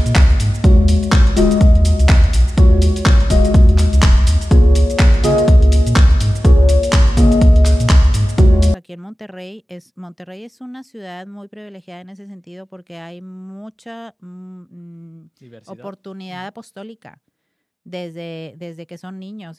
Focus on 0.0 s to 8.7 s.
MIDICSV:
0, 0, Header, 1, 4, 480
1, 0, Start_track
1, 0, Key_signature, -5, "major"
1, 0, Tempo, 483871
1, 635, Time_signature, 4, 2, 24, 8
1, 8672, End_track
2, 0, Start_track
2, 0, Title_t, "Synth stab"
2, 0, Program_c, 0, 62
2, 0, Note_on_c, 0, 58, 91
2, 0, Note_on_c, 0, 65, 88
2, 0, Note_on_c, 0, 68, 83
2, 0, Note_on_c, 0, 75, 101
2, 609, Note_off_c, 0, 58, 0
2, 611, Note_off_c, 0, 65, 0
2, 612, Note_off_c, 0, 68, 0
2, 614, Note_off_c, 0, 75, 0
2, 629, Note_on_c, 0, 56, 83
2, 633, Note_on_c, 0, 65, 70
2, 636, Note_on_c, 0, 66, 72
2, 640, Note_on_c, 0, 73, 88
2, 1329, Note_off_c, 0, 56, 0
2, 1331, Note_off_c, 0, 65, 0
2, 1332, Note_off_c, 0, 66, 0
2, 1334, Note_off_c, 0, 73, 0
2, 1350, Note_on_c, 0, 56, 93
2, 1353, Note_on_c, 0, 65, 84
2, 1357, Note_on_c, 0, 66, 85
2, 1360, Note_on_c, 0, 75, 99
2, 2529, Note_off_c, 0, 56, 0
2, 2531, Note_off_c, 0, 65, 0
2, 2533, Note_off_c, 0, 66, 0
2, 2534, Note_off_c, 0, 75, 0
2, 2550, Note_on_c, 0, 56, 75
2, 2553, Note_on_c, 0, 65, 69
2, 2557, Note_on_c, 0, 66, 71
2, 2560, Note_on_c, 0, 73, 89
2, 3249, Note_off_c, 0, 56, 0
2, 3251, Note_off_c, 0, 65, 0
2, 3253, Note_off_c, 0, 66, 0
2, 3254, Note_off_c, 0, 73, 0
2, 3270, Note_on_c, 0, 56, 91
2, 3273, Note_on_c, 0, 65, 85
2, 3277, Note_on_c, 0, 66, 84
2, 3280, Note_on_c, 0, 75, 102
2, 4449, Note_off_c, 0, 56, 0
2, 4451, Note_off_c, 0, 65, 0
2, 4453, Note_off_c, 0, 66, 0
2, 4454, Note_off_c, 0, 75, 0
2, 4470, Note_on_c, 0, 58, 78
2, 4473, Note_on_c, 0, 65, 72
2, 4477, Note_on_c, 0, 68, 71
2, 4480, Note_on_c, 0, 73, 88
2, 5169, Note_off_c, 0, 58, 0
2, 5171, Note_off_c, 0, 65, 0
2, 5173, Note_off_c, 0, 68, 0
2, 5174, Note_off_c, 0, 73, 0
2, 5190, Note_on_c, 0, 58, 89
2, 5193, Note_on_c, 0, 65, 86
2, 5197, Note_on_c, 0, 68, 85
2, 5200, Note_on_c, 0, 75, 103
2, 6369, Note_off_c, 0, 58, 0
2, 6371, Note_off_c, 0, 65, 0
2, 6373, Note_off_c, 0, 68, 0
2, 6374, Note_off_c, 0, 75, 0
2, 6389, Note_on_c, 0, 58, 77
2, 6393, Note_on_c, 0, 65, 73
2, 6396, Note_on_c, 0, 68, 70
2, 6400, Note_on_c, 0, 73, 89
2, 7089, Note_off_c, 0, 58, 0
2, 7091, Note_off_c, 0, 65, 0
2, 7092, Note_off_c, 0, 68, 0
2, 7094, Note_off_c, 0, 73, 0
2, 7109, Note_on_c, 0, 58, 92
2, 7113, Note_on_c, 0, 65, 82
2, 7116, Note_on_c, 0, 68, 87
2, 7120, Note_on_c, 0, 75, 104
2, 8289, Note_off_c, 0, 58, 0
2, 8291, Note_off_c, 0, 65, 0
2, 8292, Note_off_c, 0, 68, 0
2, 8294, Note_off_c, 0, 75, 0
2, 8309, Note_on_c, 0, 56, 78
2, 8313, Note_on_c, 0, 65, 76
2, 8316, Note_on_c, 0, 66, 76
2, 8320, Note_on_c, 0, 73, 89
2, 8672, Note_off_c, 0, 56, 0
2, 8672, Note_off_c, 0, 65, 0
2, 8672, Note_off_c, 0, 66, 0
2, 8672, Note_off_c, 0, 73, 0
2, 8672, End_track
3, 0, Start_track
3, 0, Title_t, "Sub bass"
3, 0, Program_c, 1, 38
3, 57, Note_on_c, 1, 46, 102
3, 128, Note_off_c, 1, 46, 0
3, 155, Note_on_c, 1, 37, 88
3, 342, Note_off_c, 1, 37, 0
3, 394, Note_on_c, 1, 44, 94
3, 499, Note_off_c, 1, 44, 0
3, 635, Note_on_c, 1, 39, 99
3, 956, Note_off_c, 1, 39, 0
3, 1354, Note_on_c, 1, 27, 85
3, 1459, Note_off_c, 1, 27, 0
3, 1595, Note_on_c, 1, 39, 101
3, 1916, Note_off_c, 1, 39, 0
3, 1978, Note_on_c, 1, 37, 101
3, 2048, Note_off_c, 1, 37, 0
3, 2075, Note_on_c, 1, 39, 84
3, 2262, Note_off_c, 1, 39, 0
3, 2315, Note_on_c, 1, 34, 94
3, 2419, Note_off_c, 1, 34, 0
3, 2555, Note_on_c, 1, 39, 100
3, 2876, Note_off_c, 1, 39, 0
3, 3275, Note_on_c, 1, 27, 83
3, 3379, Note_off_c, 1, 27, 0
3, 3515, Note_on_c, 1, 39, 95
3, 3836, Note_off_c, 1, 39, 0
3, 3898, Note_on_c, 1, 37, 97
3, 3968, Note_off_c, 1, 37, 0
3, 3995, Note_on_c, 1, 27, 79
3, 4138, Note_on_c, 1, 37, 94
3, 4153, Note_off_c, 1, 27, 0
3, 4209, Note_off_c, 1, 37, 0
3, 4235, Note_on_c, 1, 39, 96
3, 4339, Note_off_c, 1, 39, 0
3, 4475, Note_on_c, 1, 37, 98
3, 4796, Note_off_c, 1, 37, 0
3, 5195, Note_on_c, 1, 49, 84
3, 5299, Note_off_c, 1, 49, 0
3, 5435, Note_on_c, 1, 37, 95
3, 5756, Note_off_c, 1, 37, 0
3, 5818, Note_on_c, 1, 46, 97
3, 5889, Note_off_c, 1, 46, 0
3, 5915, Note_on_c, 1, 37, 88
3, 6102, Note_off_c, 1, 37, 0
3, 6155, Note_on_c, 1, 44, 93
3, 6259, Note_off_c, 1, 44, 0
3, 6395, Note_on_c, 1, 37, 98
3, 6716, Note_off_c, 1, 37, 0
3, 7115, Note_on_c, 1, 49, 81
3, 7219, Note_off_c, 1, 49, 0
3, 7355, Note_on_c, 1, 37, 95
3, 7676, Note_off_c, 1, 37, 0
3, 7738, Note_on_c, 1, 46, 100
3, 7808, Note_off_c, 1, 46, 0
3, 7835, Note_on_c, 1, 37, 91
3, 8022, Note_off_c, 1, 37, 0
3, 8075, Note_on_c, 1, 44, 97
3, 8179, Note_off_c, 1, 44, 0
3, 8315, Note_on_c, 1, 39, 96
3, 8636, Note_off_c, 1, 39, 0
3, 8672, End_track
4, 0, Start_track
4, 0, Title_t, "Drums"
4, 58, Note_on_c, 9, 42, 51
4, 61, Note_on_c, 9, 82, 42
4, 151, Note_on_c, 9, 39, 127
4, 155, Note_off_c, 9, 42, 0
4, 155, Note_on_c, 9, 36, 122
4, 155, Note_on_c, 9, 42, 85
4, 158, Note_off_c, 9, 82, 0
4, 158, Note_on_c, 9, 82, 33
4, 251, Note_off_c, 9, 39, 0
4, 254, Note_off_c, 9, 36, 0
4, 254, Note_off_c, 9, 42, 0
4, 257, Note_off_c, 9, 82, 0
4, 298, Note_on_c, 9, 42, 37
4, 395, Note_on_c, 9, 46, 105
4, 397, Note_off_c, 9, 42, 0
4, 398, Note_on_c, 9, 82, 74
4, 494, Note_off_c, 9, 46, 0
4, 497, Note_off_c, 9, 82, 0
4, 542, Note_on_c, 9, 82, 41
4, 635, Note_on_c, 9, 36, 127
4, 635, Note_on_c, 9, 42, 78
4, 638, Note_off_c, 9, 82, 0
4, 638, Note_on_c, 9, 82, 31
4, 734, Note_off_c, 9, 36, 0
4, 735, Note_off_c, 9, 42, 0
4, 738, Note_off_c, 9, 82, 0
4, 875, Note_on_c, 9, 46, 107
4, 878, Note_on_c, 9, 82, 72
4, 974, Note_off_c, 9, 46, 0
4, 978, Note_off_c, 9, 82, 0
4, 1019, Note_on_c, 9, 42, 35
4, 1022, Note_on_c, 9, 82, 42
4, 1112, Note_on_c, 9, 39, 120
4, 1115, Note_off_c, 9, 42, 0
4, 1115, Note_on_c, 9, 36, 124
4, 1115, Note_on_c, 9, 42, 78
4, 1118, Note_off_c, 9, 82, 0
4, 1118, Note_on_c, 9, 82, 32
4, 1211, Note_off_c, 9, 39, 0
4, 1214, Note_off_c, 9, 36, 0
4, 1215, Note_off_c, 9, 42, 0
4, 1217, Note_off_c, 9, 82, 0
4, 1259, Note_on_c, 9, 42, 36
4, 1355, Note_on_c, 9, 46, 110
4, 1358, Note_off_c, 9, 42, 0
4, 1359, Note_on_c, 9, 82, 71
4, 1455, Note_off_c, 9, 46, 0
4, 1458, Note_off_c, 9, 82, 0
4, 1499, Note_on_c, 9, 42, 53
4, 1502, Note_on_c, 9, 82, 42
4, 1595, Note_off_c, 9, 42, 0
4, 1595, Note_on_c, 9, 36, 122
4, 1595, Note_on_c, 9, 42, 80
4, 1598, Note_off_c, 9, 82, 0
4, 1598, Note_on_c, 9, 82, 32
4, 1694, Note_off_c, 9, 36, 0
4, 1694, Note_off_c, 9, 42, 0
4, 1697, Note_off_c, 9, 82, 0
4, 1739, Note_on_c, 9, 42, 36
4, 1835, Note_on_c, 9, 46, 101
4, 1838, Note_off_c, 9, 42, 0
4, 1838, Note_on_c, 9, 82, 72
4, 1934, Note_off_c, 9, 46, 0
4, 1937, Note_off_c, 9, 82, 0
4, 1978, Note_on_c, 9, 42, 50
4, 1982, Note_on_c, 9, 82, 41
4, 2072, Note_on_c, 9, 39, 121
4, 2075, Note_off_c, 9, 42, 0
4, 2075, Note_on_c, 9, 36, 122
4, 2075, Note_on_c, 9, 42, 79
4, 2078, Note_off_c, 9, 82, 0
4, 2078, Note_on_c, 9, 82, 33
4, 2171, Note_off_c, 9, 39, 0
4, 2174, Note_off_c, 9, 36, 0
4, 2174, Note_off_c, 9, 42, 0
4, 2178, Note_off_c, 9, 82, 0
4, 2219, Note_on_c, 9, 42, 35
4, 2315, Note_on_c, 9, 46, 108
4, 2318, Note_off_c, 9, 42, 0
4, 2319, Note_on_c, 9, 82, 71
4, 2415, Note_off_c, 9, 46, 0
4, 2418, Note_off_c, 9, 82, 0
4, 2462, Note_on_c, 9, 82, 39
4, 2555, Note_on_c, 9, 36, 124
4, 2555, Note_on_c, 9, 42, 74
4, 2558, Note_off_c, 9, 82, 0
4, 2558, Note_on_c, 9, 82, 33
4, 2654, Note_off_c, 9, 36, 0
4, 2654, Note_off_c, 9, 42, 0
4, 2657, Note_off_c, 9, 82, 0
4, 2795, Note_on_c, 9, 46, 104
4, 2798, Note_on_c, 9, 82, 74
4, 2894, Note_off_c, 9, 46, 0
4, 2897, Note_off_c, 9, 82, 0
4, 2939, Note_on_c, 9, 46, 62
4, 2942, Note_on_c, 9, 82, 42
4, 3032, Note_on_c, 9, 39, 118
4, 3035, Note_on_c, 9, 36, 124
4, 3035, Note_on_c, 9, 42, 75
4, 3038, Note_off_c, 9, 46, 0
4, 3038, Note_off_c, 9, 82, 0
4, 3038, Note_on_c, 9, 82, 33
4, 3131, Note_off_c, 9, 39, 0
4, 3134, Note_off_c, 9, 36, 0
4, 3135, Note_off_c, 9, 42, 0
4, 3138, Note_off_c, 9, 82, 0
4, 3179, Note_on_c, 9, 42, 35
4, 3275, Note_on_c, 9, 36, 64
4, 3275, Note_on_c, 9, 46, 110
4, 3278, Note_off_c, 9, 42, 0
4, 3278, Note_on_c, 9, 82, 78
4, 3374, Note_off_c, 9, 36, 0
4, 3374, Note_off_c, 9, 46, 0
4, 3378, Note_off_c, 9, 82, 0
4, 3419, Note_on_c, 9, 42, 50
4, 3422, Note_on_c, 9, 82, 44
4, 3515, Note_off_c, 9, 42, 0
4, 3515, Note_on_c, 9, 36, 121
4, 3515, Note_on_c, 9, 42, 81
4, 3518, Note_off_c, 9, 82, 0
4, 3518, Note_on_c, 9, 82, 34
4, 3614, Note_off_c, 9, 36, 0
4, 3614, Note_off_c, 9, 42, 0
4, 3617, Note_off_c, 9, 82, 0
4, 3658, Note_on_c, 9, 42, 36
4, 3752, Note_on_c, 9, 39, 34
4, 3755, Note_on_c, 9, 46, 102
4, 3758, Note_off_c, 9, 42, 0
4, 3758, Note_on_c, 9, 82, 74
4, 3851, Note_off_c, 9, 39, 0
4, 3854, Note_off_c, 9, 46, 0
4, 3857, Note_off_c, 9, 82, 0
4, 3898, Note_on_c, 9, 42, 48
4, 3901, Note_on_c, 9, 82, 43
4, 3991, Note_on_c, 9, 39, 120
4, 3995, Note_off_c, 9, 42, 0
4, 3995, Note_on_c, 9, 36, 123
4, 3995, Note_on_c, 9, 42, 77
4, 3998, Note_off_c, 9, 82, 0
4, 3998, Note_on_c, 9, 82, 32
4, 4091, Note_off_c, 9, 39, 0
4, 4094, Note_off_c, 9, 36, 0
4, 4094, Note_off_c, 9, 42, 0
4, 4097, Note_off_c, 9, 82, 0
4, 4138, Note_on_c, 9, 42, 34
4, 4235, Note_on_c, 9, 46, 110
4, 4238, Note_off_c, 9, 42, 0
4, 4238, Note_on_c, 9, 82, 73
4, 4334, Note_off_c, 9, 46, 0
4, 4338, Note_off_c, 9, 82, 0
4, 4378, Note_on_c, 9, 42, 34
4, 4382, Note_on_c, 9, 82, 40
4, 4475, Note_off_c, 9, 42, 0
4, 4475, Note_on_c, 9, 36, 119
4, 4475, Note_on_c, 9, 42, 74
4, 4478, Note_off_c, 9, 82, 0
4, 4478, Note_on_c, 9, 82, 35
4, 4574, Note_off_c, 9, 36, 0
4, 4574, Note_off_c, 9, 42, 0
4, 4577, Note_off_c, 9, 82, 0
4, 4715, Note_on_c, 9, 46, 106
4, 4718, Note_on_c, 9, 82, 78
4, 4814, Note_off_c, 9, 46, 0
4, 4817, Note_off_c, 9, 82, 0
4, 4858, Note_on_c, 9, 42, 34
4, 4861, Note_on_c, 9, 82, 44
4, 4952, Note_on_c, 9, 39, 113
4, 4955, Note_off_c, 9, 42, 0
4, 4955, Note_on_c, 9, 36, 122
4, 4955, Note_on_c, 9, 42, 77
4, 4958, Note_off_c, 9, 82, 0
4, 4958, Note_on_c, 9, 82, 34
4, 5051, Note_off_c, 9, 39, 0
4, 5054, Note_off_c, 9, 36, 0
4, 5054, Note_off_c, 9, 42, 0
4, 5057, Note_off_c, 9, 82, 0
4, 5098, Note_on_c, 9, 42, 36
4, 5195, Note_on_c, 9, 46, 103
4, 5198, Note_off_c, 9, 42, 0
4, 5198, Note_on_c, 9, 82, 80
4, 5294, Note_off_c, 9, 46, 0
4, 5297, Note_off_c, 9, 82, 0
4, 5338, Note_on_c, 9, 42, 51
4, 5342, Note_on_c, 9, 82, 44
4, 5435, Note_off_c, 9, 42, 0
4, 5435, Note_on_c, 9, 36, 110
4, 5435, Note_on_c, 9, 42, 81
4, 5438, Note_off_c, 9, 82, 0
4, 5438, Note_on_c, 9, 82, 35
4, 5534, Note_off_c, 9, 36, 0
4, 5534, Note_off_c, 9, 42, 0
4, 5537, Note_off_c, 9, 82, 0
4, 5579, Note_on_c, 9, 42, 35
4, 5675, Note_on_c, 9, 46, 102
4, 5678, Note_off_c, 9, 42, 0
4, 5678, Note_on_c, 9, 82, 74
4, 5774, Note_off_c, 9, 46, 0
4, 5777, Note_off_c, 9, 82, 0
4, 5818, Note_on_c, 9, 42, 49
4, 5821, Note_on_c, 9, 82, 45
4, 5912, Note_on_c, 9, 39, 116
4, 5915, Note_off_c, 9, 42, 0
4, 5915, Note_on_c, 9, 36, 119
4, 5915, Note_on_c, 9, 42, 81
4, 5918, Note_off_c, 9, 82, 0
4, 5918, Note_on_c, 9, 82, 34
4, 6011, Note_off_c, 9, 39, 0
4, 6014, Note_off_c, 9, 36, 0
4, 6014, Note_off_c, 9, 42, 0
4, 6017, Note_off_c, 9, 82, 0
4, 6058, Note_on_c, 9, 42, 35
4, 6155, Note_on_c, 9, 46, 106
4, 6158, Note_off_c, 9, 42, 0
4, 6158, Note_on_c, 9, 82, 79
4, 6255, Note_off_c, 9, 46, 0
4, 6258, Note_off_c, 9, 82, 0
4, 6302, Note_on_c, 9, 82, 44
4, 6395, Note_on_c, 9, 36, 118
4, 6395, Note_on_c, 9, 42, 77
4, 6398, Note_off_c, 9, 82, 0
4, 6398, Note_on_c, 9, 82, 35
4, 6494, Note_off_c, 9, 36, 0
4, 6494, Note_off_c, 9, 42, 0
4, 6497, Note_off_c, 9, 82, 0
4, 6635, Note_on_c, 9, 46, 100
4, 6638, Note_on_c, 9, 82, 79
4, 6734, Note_off_c, 9, 46, 0
4, 6737, Note_off_c, 9, 82, 0
4, 6778, Note_on_c, 9, 46, 59
4, 6781, Note_on_c, 9, 82, 46
4, 6871, Note_on_c, 9, 39, 114
4, 6875, Note_on_c, 9, 36, 114
4, 6875, Note_on_c, 9, 42, 81
4, 6877, Note_off_c, 9, 46, 0
4, 6878, Note_off_c, 9, 82, 0
4, 6878, Note_on_c, 9, 82, 36
4, 6970, Note_off_c, 9, 39, 0
4, 6974, Note_off_c, 9, 36, 0
4, 6974, Note_off_c, 9, 42, 0
4, 6977, Note_off_c, 9, 82, 0
4, 7018, Note_on_c, 9, 42, 36
4, 7115, Note_on_c, 9, 36, 60
4, 7115, Note_on_c, 9, 46, 102
4, 7117, Note_off_c, 9, 42, 0
4, 7118, Note_on_c, 9, 82, 81
4, 7214, Note_off_c, 9, 36, 0
4, 7214, Note_off_c, 9, 46, 0
4, 7217, Note_off_c, 9, 82, 0
4, 7258, Note_on_c, 9, 42, 53
4, 7261, Note_on_c, 9, 82, 47
4, 7355, Note_off_c, 9, 42, 0
4, 7355, Note_on_c, 9, 36, 108
4, 7355, Note_on_c, 9, 42, 80
4, 7358, Note_off_c, 9, 82, 0
4, 7358, Note_on_c, 9, 82, 37
4, 7454, Note_off_c, 9, 36, 0
4, 7454, Note_off_c, 9, 42, 0
4, 7457, Note_off_c, 9, 82, 0
4, 7498, Note_on_c, 9, 42, 36
4, 7591, Note_on_c, 9, 39, 34
4, 7595, Note_on_c, 9, 46, 100
4, 7597, Note_off_c, 9, 42, 0
4, 7598, Note_on_c, 9, 82, 82
4, 7690, Note_off_c, 9, 39, 0
4, 7694, Note_off_c, 9, 46, 0
4, 7697, Note_off_c, 9, 82, 0
4, 7738, Note_on_c, 9, 42, 51
4, 7741, Note_on_c, 9, 82, 45
4, 7831, Note_on_c, 9, 39, 119
4, 7835, Note_off_c, 9, 42, 0
4, 7835, Note_on_c, 9, 36, 117
4, 7835, Note_on_c, 9, 42, 80
4, 7838, Note_off_c, 9, 82, 0
4, 7838, Note_on_c, 9, 82, 37
4, 7930, Note_off_c, 9, 39, 0
4, 7934, Note_off_c, 9, 36, 0
4, 7934, Note_off_c, 9, 42, 0
4, 7937, Note_off_c, 9, 82, 0
4, 7978, Note_on_c, 9, 42, 37
4, 8075, Note_on_c, 9, 46, 98
4, 8077, Note_off_c, 9, 42, 0
4, 8078, Note_on_c, 9, 82, 78
4, 8174, Note_off_c, 9, 46, 0
4, 8177, Note_off_c, 9, 82, 0
4, 8221, Note_on_c, 9, 82, 45
4, 8315, Note_on_c, 9, 36, 116
4, 8315, Note_on_c, 9, 42, 79
4, 8318, Note_off_c, 9, 82, 0
4, 8318, Note_on_c, 9, 82, 35
4, 8414, Note_off_c, 9, 36, 0
4, 8414, Note_off_c, 9, 42, 0
4, 8417, Note_off_c, 9, 82, 0
4, 8555, Note_on_c, 9, 46, 99
4, 8558, Note_on_c, 9, 82, 79
4, 8654, Note_off_c, 9, 46, 0
4, 8657, Note_off_c, 9, 82, 0
4, 8672, End_track
0, 0, End_of_file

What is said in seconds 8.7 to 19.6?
Aquí en Monterrey es Monterrey es una ciudad muy privilegiada en ese sentido porque hay mucha mm, mm, oportunidad apostólica desde, desde que son niños.